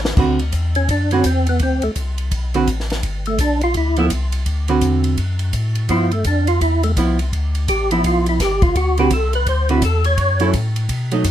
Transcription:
Already playing: A1
0.05 snare
0.17 D2 D3 C4 F#4 B4, kick, crash
0.39 ride
0.52 E2, kick, hi-hat pedal, ride
0.75 C#4, ride
0.89 F#2 D4, kick, ride
1.11 D3 C4 C#4 F#4 B4, ride
1.24 E2 C4, kick, hi-hat pedal, ride
1.46 B3, ride
1.59 D2 C4, kick, ride
1.82 D2 A3, ride
1.96 C2, kick, hi-hat pedal, ride
2.18 ride
2.31 B1, kick, ride
2.54 D3 C4 F#4 B4, ride
2.67 A1, kick, hi-hat pedal, ride
2.80 snare
2.90 snare, ride
3.03 G1, kick, ride
3.25 A3, ride
3.38 B1 D4, kick, hi-hat pedal, ride
3.61 F4, ride
3.74 D2 E4, kick, ride
3.96 F3 B3 E4 A4, ride
4.10 C2, kick, hi-hat pedal, ride
4.32 ride
4.46 D2, kick, ride
4.68 D3 C4 F#4 B4, ride
4.81 E2, kick, hi-hat pedal, ride
5.04 ride
5.17 F#2, kick, ride
5.39 ride
5.53 A2, kick, hi-hat pedal, ride
5.75 ride
5.89 G2 F3 B3 E4 F4, kick, ride
6.11 A3, ride
6.24 F2 D4, kick, hi-hat pedal, ride
6.47 F4, ride
6.61 E2 E4, kick, ride
6.83 A3, ride
6.96 C2 F3 B3 E4, kick, hi-hat pedal, ride
7.19 ride
7.33 D2, kick, ride
7.55 ride
7.68 A1 G4, kick, hi-hat pedal, ride
7.91 F3 B3 E4, ride
8.04 B1 F4, kick, ride
8.26 E4, ride
8.39 G1 G4, kick, snare, hi-hat pedal, ride
8.62 F4, kick, ride
8.75 D2 F#4, kick, ride
8.97 D3 C4 F#4 G4 B4, ride
9.10 C2 A4, kick, hi-hat pedal, ride
9.33 B4, ride
9.46 D2 C5, kick, ride
9.69 D3 C4 E4 F#4 B4, ride
9.82 E2 A4, kick, hi-hat pedal, ride
10.04 C#5, ride
10.17 F#2, kick, ride
10.40 F#3 C#4 E4 A4, ride
10.53 A2, kick, hi-hat pedal, ride
10.76 ride
10.89 B2, kick, ride
11.11 F#3 A3 D#4, ride
11.24 F#2, kick, hi-hat pedal, ride

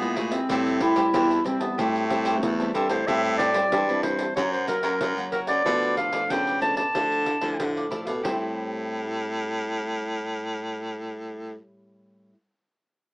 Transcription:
Already playing: A#2 B3
0.01 G#3 E4 G#4 B4 E5, pandeiro
0.16 A3 E4 G#4 B4 E5, pandeiro
0.31 C4 G#4 B4 E5, pandeiro
0.49 A2 G3 C4 E4 G4 C5 E5 A5, pandeiro
0.66 pandeiro
0.80 E4 G4 C5 E5 A5, pandeiro
0.96 G3 C4 E4 G4 C5 E5 A5, pandeiro
1.13 E2 E3 G4 C5 E5 A5, pandeiro
1.30 C5 E5 A5, pandeiro
1.44 G3 C4 E4, pandeiro
1.60 B3 C5 E5 A5, pandeiro
1.78 A2 A3 G4 C5 E5 A5, pandeiro
1.96 pandeiro
2.10 G3 C4 E4 G4 C5 E5 A5, pandeiro
2.25 G4 C5 E5 A5, pandeiro
2.43 E2 E3, pandeiro
2.60 G3 C4 E4 C5 E5 A5, pandeiro
2.74 G2 G4 A4 C5 E5 A5, pandeiro
2.89 A2 C5 E5 A5, pandeiro
3.07 A2 G3 C4 E4 G4 C5 E5 A5, pandeiro
3.25 pandeiro
3.38 G4 C5 D5 E5 A5, pandeiro
3.53 G3 C4 E4 G4 C5 E5 A5, pandeiro
3.72 G2 E3 G4 C5 E5 A5, pandeiro
3.89 G3 C4 E4 C5 E5 A5, pandeiro
4.03 C5, pandeiro
4.19 C5 E5 A5, pandeiro
4.35 F#2 F#3 A#3 C#4 F#4 A#4 C#5 F#5, pandeiro
4.53 C5, pandeiro
4.67 F#3 A#3 C#4 F#4 A#4 C#5 F#5, pandeiro
4.83 F#2 F#4 A#4 C#5 F#5, pandeiro
5.01 F#2 C#3, pandeiro
5.18 F#3 A#3 C#4 A#4 C#5 F#5, pandeiro
5.32 F#4 A#4 C#5 F#5, pandeiro
5.47 F#2 A#4 C#5 D5 F#5, pandeiro
5.65 B2 F3 A3 D4 F4 A4 B4 D5, pandeiro
5.83 pandeiro
5.97 F4 A4 B4 D5 F5, pandeiro
6.12 F3 A3 D4 F4 A4 B4 D5, pandeiro
6.29 B2 C#3 F4 A4 B4 D5 G5, pandeiro
6.47 A4 B4 D5, pandeiro
6.61 F3 A3 D4 A5, pandeiro
6.76 A4 B4 D5 A5, pandeiro
6.94 D3 F3 A3 A4 D5 F5, pandeiro
7.12 pandeiro
7.26 E4 A4 D5 F5, pandeiro
7.41 D3 F3 A3 E4 A4 D5 F5, pandeiro
7.59 A2 D3, pandeiro
7.76 A4 D5 F5, pandeiro
7.91 F3 A3 E4 A4 D5 F5, pandeiro
8.05 B2 A4 D5 F5, pandeiro
8.23 A2 G3 G4 C5 E5 A5, pandeiro
8.27 C4 E4

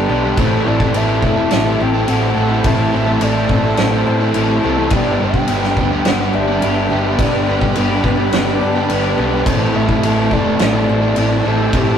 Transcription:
Already playing: G2 D3 D4 G4 B4 D5 B5
0.09 B1 G2 D3 G3 B3 D4 G4
0.23 G3 B3 D4 G4
0.37 A1 A2 E3 A3 C4 E4 G4 A4 C5 E5 A5, kick, crash
0.65 A1 E3 C4 E4 A4 D5
0.79 C4 E4 A4, kick
0.94 A1 A2 E3 C4 E4 A4 E5, crash
1.08 C4 E4 A4
1.22 E1 E3 A3 C4 E4 A4 E5, kick
1.37 C4 E4 A4
1.51 A1 G4, snare, crash
1.65 C4 E4 A4
1.79 A1 E3 C4 E4 A4 G5
1.94 C4 E4 A4
2.07 A1 A2 E3 C4 E4 A4 F#5, crash
2.36 A1 A2 E3 A3 C4 E4 A4
2.51 C4 E4 A4
2.64 A1 A2 E3 A3 C4 E4 A4 E5, kick, crash
2.93 A1 E3 C4 E4 A4
3.07 C4 E4 A4
3.21 A1 A2 E3 C4 E4 A4 D5, crash
3.35 C4 E4 A4
3.49 A1 E3 A3 C4 E4 A4, kick
3.64 C4 E4 A4
3.77 A1 G4 C5, snare, crash
3.92 C4 E4 A4
4.05 A2 E3 C4 E4 A4
4.21 C4 E4 A4
4.34 A1 A2 E3 C4 E4 A4, crash
4.63 C2 A2 E3 A3 C4 E4 A4
4.77 C4 E4 A4
4.90 G1 G2 D3 G3 B3 D4 G4 B4 D5 B5, kick, crash
4.94 D5
5.19 G1 G3 B3 D4 G4 G5
5.33 G3 B3 D4 G4, kick
5.48 G1 G2 D3 G3 B3 D4 G4, crash
5.62 G3 B3 D4 G4, snare
5.77 D2 G3 B3 D4 G4, kick
5.90 G3 B3 D4 G4
6.05 G1 G4 F#5, snare, crash
6.19 G3 B3 D4 G4
6.33 G1 G3 B3 D4 G4 E5
6.48 G3 B3 D4 G4
6.62 G1 G2 D3 G3 B3 D4 G4, crash
6.90 G1 G2 D3 G3 B3 D4 G4
7.04 G3 B3 D4 G4
7.19 G1 G2 D3 G3 B3 D4 G4 D5, kick, crash
7.47 G1 G3 B3 D4 G4
7.61 G3 B3 D4 G4, kick
7.75 G1 G2 D3 G3 B3 D4 G4, crash
7.89 G3 B3 D4 G4
8.04 G1 G3 B3 D4 G4, kick
8.17 G3 B3 D4 G4
8.32 G1 G4, snare, crash
8.46 G3 B3 D4 G4
8.60 G2 G3 B3 D4 G4
8.74 G3 B3 D4 G4
8.89 G1 G2 D3 G3 B3 D4 G4 B4, crash
9.17 B1 G2 D3 G3 B3 D4 G4
9.32 G3 B3 D4 G4
9.46 A1 A2 E3 A3 C4 E4 A4 C5 E5 A5, kick, crash
9.75 A1 E3 C4 E4 A4 E5
9.88 C4 E4 A4, kick
10.02 A1 A2 E3 C4 E4 A4, crash
10.16 C4 E4 A4
10.31 E1 E3 A3 C4 E4 A4 D5, kick
10.45 C4 E4 A4
10.59 A1 G4 D5, snare, crash
10.73 C4 E4 A4
10.88 A1 E3 C4 E4 A4
11.02 C4 E4 A4
11.16 A1 A2 E3 C4 E4 A4, crash
11.44 A1 A2 E3 A3 C4 E4 A4 C5
11.59 C4 E4 A4
11.73 A1 A2 E3 A3 C4 E4 G4 A4 F#5, kick, crash

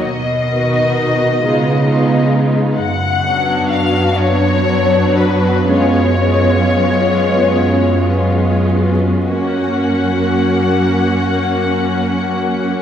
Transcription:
0.03 B2 D#5
0.50 D#3 B3 D#4 F#4
1.40 C#3 G#3 B3 D#4 F4
1.84 G#3 B3 D#4 F4
2.77 F#2 F#5
3.22 F#3 B3 D4 F#4
3.70 F5
4.16 F#2 C#5
4.65 F#3 B3 D4 F#4
5.16 B4
5.66 F#2 G#3 B3 C#4 F4 C#5
6.20 G#3 B3 C#4 F4
7.38 F#2
8.00 G#3 B3 C#4 F4
9.29 F#2 A#3 C#4 F#4 F#5

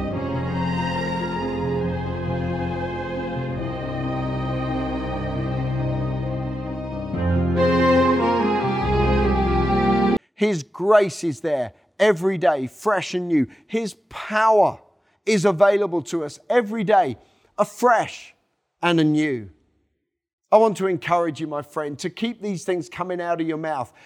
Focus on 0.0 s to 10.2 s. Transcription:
Already playing: C2 G2 C3 G3 C4 G4 C5 D#5
0.12 F1 F2 F3 C#4 G#4 C5 A#5
0.34 C3 C4
0.55 C4 F4 G#4 C5
0.77 F4 C5
0.97 F4 G#4 A#4 C5
1.20 F4 C5
1.38 C4 F4 G#4
1.62 C3 C4
1.82 F2 F3 G#4 C5 G#5
2.05 C4 F4
2.25 C3 C4 F4 G#4 C5
2.48 F4 C5
2.70 F4 G#4 C5
2.92 F4 C5
3.14 C4 F4 G#4
3.36 C3 C4
3.57 C2 C3 C4 C5 D#5 G5
3.80 G2 G3
4.02 C4 D#4 D#5
4.24 D#4
4.46 C4 C5
4.69 D#4
4.91 C4 D#4 D#5
5.12 G2 G3
5.35 C2 C3 C4 C5
5.57 C4
5.79 G2 G3 D#4 D#5
6.01 D#4
6.23 C4 C5
6.45 D#4
6.68 C4 D#4 D#5
6.91 G2 G3
7.13 F2 F3 C4 G#5
7.35 C3 C4 F4
7.55 C4 F4 G#4 C5 C6
7.77 F4 C5
7.99 F4 G#4 C5
8.19 A#3 F4 A#4 A#5
8.39 G#3 C4 F4 G#4 G#5
8.60 C3 G3 C4 F4 G4 G5
8.82 C2 F2 F3 G#3 G#4 G#5
9.04 C4 F4 C5
9.23 C3 G3 C4 G4 G#4 G5
9.45 F4 C5
9.66 A#3 C4 F4 C5
9.87 F4
10.08 C4 F4 G#4

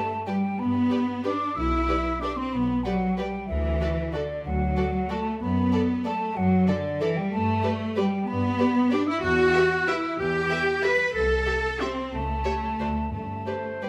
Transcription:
Already playing: A3 A5
0.26 G3 G4 B4 D5 G5
0.58 G2 B3 B5
0.90 G4 B4 D5
1.24 D4 G4 B4 D5 D6
1.56 B1 E4 E6
1.88 G4 B4 D5
2.21 D4 G4 B4 D5 D6
2.37 C4 C6
2.52 B1 B3 B5
2.84 F#3 G4 B4 D5 F#5
3.18 G3 G4 B4 D5 G5
3.48 D2 E3 E5
3.81 F#4 A4 D5
4.13 D3 F#4 A4 D5
4.45 D2 F#3 F#5
4.76 F#4 A4 D5
5.09 A3 F#4 A4 D5 A5
5.41 F#2 B3 B5
5.72 A4 D5
6.05 A3 A4 D5 A5
6.36 F#2 F#3 F#5
6.67 D3 A4 D5
7.00 E3 A4 D5 E5
7.15 G3 G5
7.31 G2 A3 A5
7.63 G4 B4 D5
7.96 G3 G4 B4 D5 G5
8.27 G2 B3 B5
8.59 G4 B4 D5
8.90 D4 G4 B4 D5 D6
9.07 E4 E6
9.22 E2 F#4 F#6
9.54 G4 B4 E5
9.87 E4 G4 B4 E5 E6
10.19 E2 G4 G6
10.50 G4 B4 E5
10.83 G4 B4 E5 B6
11.15 C2 A4 A6
11.46 G4 A4 E5
11.80 C4 G4 A4 E5 C6
12.12 C#2 A3 A5
12.44 G4 C#5 E5
12.79 D2 F#4 C5 D5
13.12 G2 A3 A5
13.46 G4 B4 C5 D5
13.81 G3 G4 B4 D5 G5

